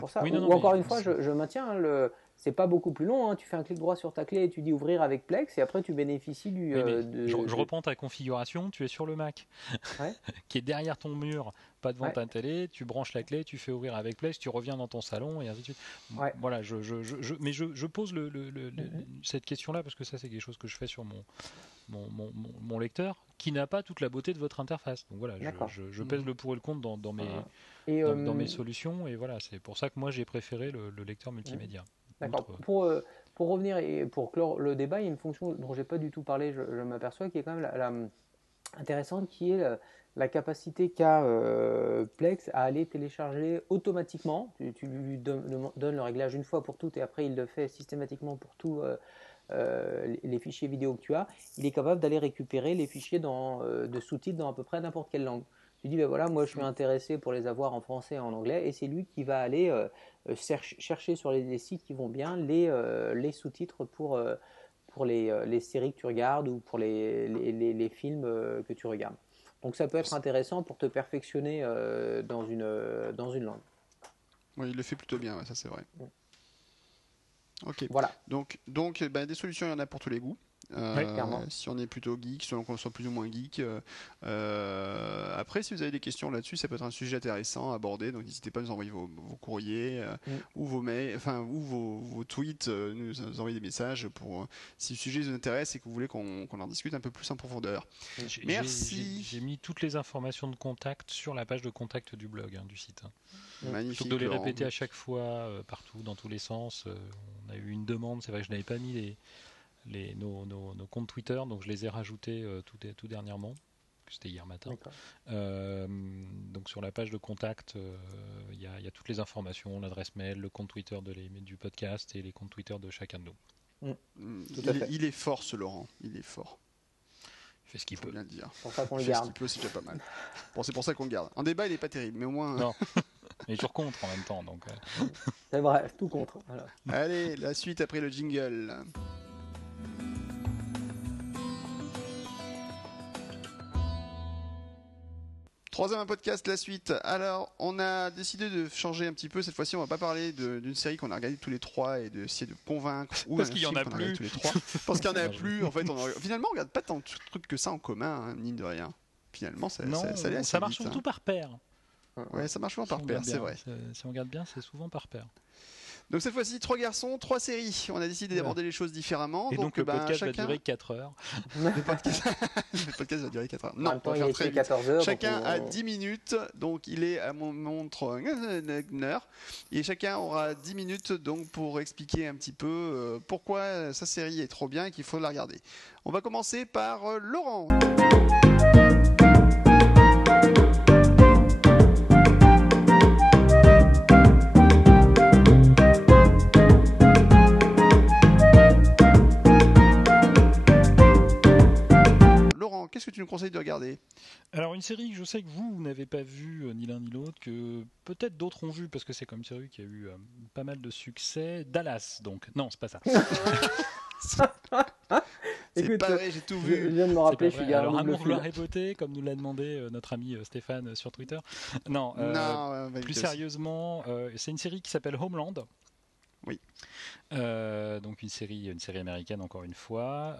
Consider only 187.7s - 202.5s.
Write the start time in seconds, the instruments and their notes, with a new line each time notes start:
Already playing: synth keys G#3 C4 F4 C5
187.81 finger snap, cross-stick, high bongo, shaker
187.98 synth keys G#3 C4 F4 C5, flute A#5, low bongo, shaker
188.11 finger snap, kick, cross-stick, high bongo, shaker
188.29 flute G#5, shaker
188.43 fm bass G#1, synth keys G#3 C4 F4 C5, finger snap, cross-stick, shaker
188.59 flute D#5, shaker
188.74 fm bass A#1, synth keys F3 A#3 D#4 A#4, flute D#5, kick, low conga, shaker
188.90 low bongo, shaker
189.04 shaker
189.19 fm bass C2, synth keys F3 A#3 D#4 A#4, flute F5, finger snap, cross-stick, low bongo, shaker
189.35 kick, high bongo, low conga, shaker
189.51 shaker
189.65 fm bass A#1, synth keys F3 A#3 D#4 A#4, flute G#5, low bongo, shaker
189.80 finger snap, cross-stick, high bongo, shaker
189.96 synth keys F3 A#3 D#4 A#4, flute A#5, kick, low conga, shaker
190.12 shaker
190.26 flute F5, finger snap, cross-stick, high bongo, shaker
190.42 synth keys F3 A#3 D#4 A#4, low bongo, shaker
190.56 finger snap, kick, cross-stick, high bongo, shaker
190.73 shaker
190.88 fm bass G1, synth keys F3 A#3 D4 G4, flute D5, finger snap, cross-stick, shaker
191.04 shaker
191.18 synth keys F3 A#3 D4 G4, flute C5, kick, low conga, shaker
191.35 low bongo, shaker
191.49 shaker
191.64 fm bass F1, synth keys F3 A#3 D4 G4, flute D5, finger snap, cross-stick, low bongo, shaker
191.80 kick, high bongo, low conga, shaker
191.96 shaker
192.10 fm bass G1, synth keys F3 A#3 D4 G4, flute F5, low bongo, shaker
192.25 finger snap, cross-stick, high bongo, shaker
192.41 synth keys F3 A#3 D4 G4, flute G5, kick, low conga, shaker
192.57 shaker
192.71 finger snap, cross-stick, high bongo, shaker
192.87 synth keys F3 A#3 D4 G4, flute A#5, low bongo, shaker
193.01 finger snap, kick, cross-stick, high bongo, shaker
193.18 flute G5, shaker
193.33 fm bass C2, synth keys D#3 G3 C4 G4, finger snap, cross-stick, shaker
193.49 flute D#5, shaker
193.63 synth keys D#3 G3 C4 G4, flute D#5, kick, low conga, shaker
193.79 low bongo, shaker
193.94 shaker
194.09 fm bass C2, synth keys D#3 G3 C4 G4, flute F5, finger snap, cross-stick, low bongo, shaker
194.25 kick, high bongo, low conga, shaker
194.41 shaker
194.55 fm bass D#2, synth keys D#3 G3 C4 G4, flute G5, low bongo, shaker
194.70 finger snap, cross-stick, high bongo, shaker
194.86 fm bass C2, synth keys D#3 G3 C4 G4, flute G5, kick, low conga, shaker
195.02 shaker
195.16 flute F5, finger snap, cross-stick, high bongo, shaker
195.32 fm bass C2, synth keys D#3 G3 C4 G4, low bongo, shaker
195.46 fm bass C3, finger snap, kick, cross-stick, high bongo, shaker
195.64 shaker
195.77 fm bass C2, synth keys D#3 G3 C4 G4, flute D#5, finger snap, cross-stick, shaker
195.94 shaker
196.08 fm bass F1, synth keys F3 G#3 C4 G#4, flute C5, kick, low conga, shaker
196.24 low bongo, shaker
196.39 shaker
196.54 fm bass G#1, synth keys F3 G#3 C4 G#4, flute D#5, finger snap, cross-stick, low bongo, shaker
196.69 kick, high bongo, low conga, shaker
196.86 shaker
197.00 fm bass F1, synth keys F3 G#3 C4 G#4, flute F5, low bongo, shaker
197.15 finger snap, cross-stick, high bongo, shaker
197.31 synth keys F3 G#3 C4 G#4, flute G#5, kick, low conga, shaker
197.47 shaker
197.61 finger snap, cross-stick, high bongo, shaker
197.77 synth keys F3 G#3 C4 G#4, flute A#5, low bongo, shaker
197.91 finger snap, kick, cross-stick, high bongo, shaker
198.08 flute G#5, shaker
198.22 fm bass G#1, synth keys F3 G#3 C4 G#4, finger snap, cross-stick, shaker
198.39 flute D#5, shaker
198.53 fm bass A#1, synth keys F3 A#3 D#4 A#4, flute D#5, kick, low conga, shaker
198.69 low bongo, shaker
198.84 shaker
198.99 fm bass C2, synth keys F3 A#3 D#4 A#4, flute F5, finger snap, cross-stick, low bongo, shaker
199.14 kick, high bongo, low conga, shaker
199.31 shaker
199.45 fm bass A#1, synth keys F3 A#3 D#4 A#4, flute G#5, low bongo, shaker
199.60 finger snap, cross-stick, high bongo, shaker
199.75 synth keys F3 A#3 D#4 A#4, flute A#5, kick, low conga, shaker
199.92 shaker
200.06 flute F5, finger snap, cross-stick, high bongo, shaker
200.22 synth keys F3 A#3 D#4 A#4, low bongo, shaker
200.36 finger snap, kick, cross-stick, high bongo, shaker
200.53 shaker
200.67 fm bass G1, synth keys F3 A#3 D4 G4, flute D5, finger snap, cross-stick, shaker
200.84 shaker
200.98 synth keys F3 A#3 D4 G4, flute C5, kick, low conga, shaker
201.14 low bongo, shaker
201.29 shaker
201.44 fm bass F1, synth keys F3 A#3 D4 G4, flute D5, finger snap, cross-stick, low bongo, shaker
201.59 kick, high bongo, low conga, shaker
201.76 shaker
201.90 fm bass G1, synth keys F3 A#3 D4 G4, flute F5, low bongo, shaker
202.05 finger snap, cross-stick, high bongo, shaker
202.20 synth keys F3 A#3 D4 G4, flute G5, kick, low conga, shaker
202.37 shaker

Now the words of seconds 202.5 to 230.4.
Laurent, qu'est-ce que tu nous conseilles de regarder? Alors une série que je sais que vous, vous n'avez pas vue euh, ni l'un ni l'autre, que peut-être d'autres ont vu parce que c'est comme une série qui a eu euh, pas mal de succès. Dallas, donc. Non, c'est pas ça. c'est pas vrai, j'ai tout vu. Je viens de me rappeler, je suis Alors, Amour, gloire et beauté, comme nous l'a demandé notre ami Stéphane sur Twitter. Non, non plus sérieusement, c'est une série qui s'appelle Homeland. Oui. Euh, donc une série, une série américaine encore une fois.